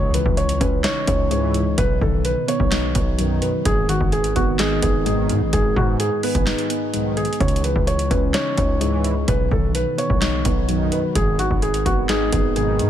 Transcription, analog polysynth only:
1.31 C#2 G#2 E3
3.19 B1 F#2 D#3
5.06 B1 G#2 D#3
6.93 B1 G#2 D#3
8.81 C#2 G#2 E3
10.69 B1 F#2 D#3
12.56 B1 G#2 D#3

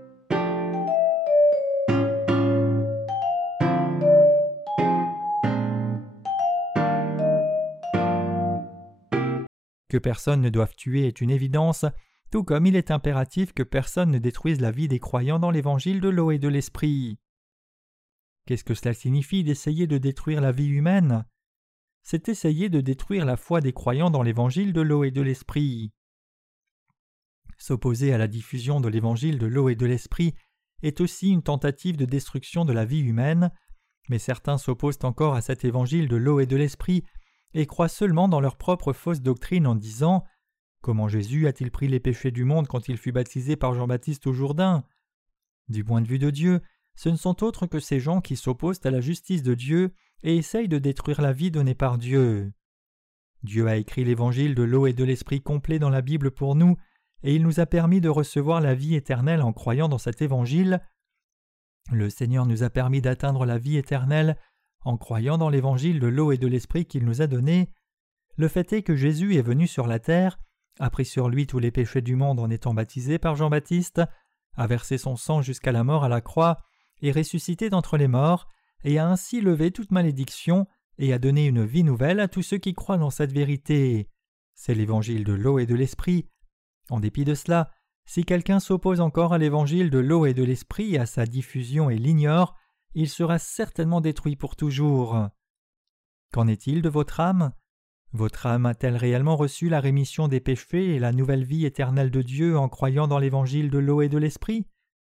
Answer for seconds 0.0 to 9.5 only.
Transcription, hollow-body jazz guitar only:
0.31 F3 A3 D4 G4
1.88 A2 G3 C#4 F4
2.28 A2 G3 C#4 F4
3.61 D3 F3 C4 E4
4.78 F3 C4 D#4 G#4
5.43 A#2 G#3 C4 D4
6.76 D#3 G3 A#3 D4
7.94 G2 F3 A#3 D4
9.12 C3 A#3 E4 G4

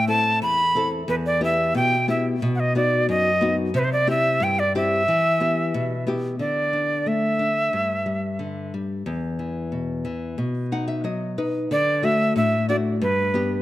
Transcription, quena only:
0.08 A5
0.43 B5
1.09 B4
1.26 D5
1.44 E5
1.76 G5
2.10 E5
2.55 F#5
2.60 D#5
2.77 D5
3.10 D#5
3.76 B4 C5
3.84 C5
3.93 D5
4.10 E5
4.43 G5
4.59 D5
4.77 E5
6.40 D5
7.08 E5
11.72 D5
12.04 E5
12.37 E5
12.69 D5
13.02 B4

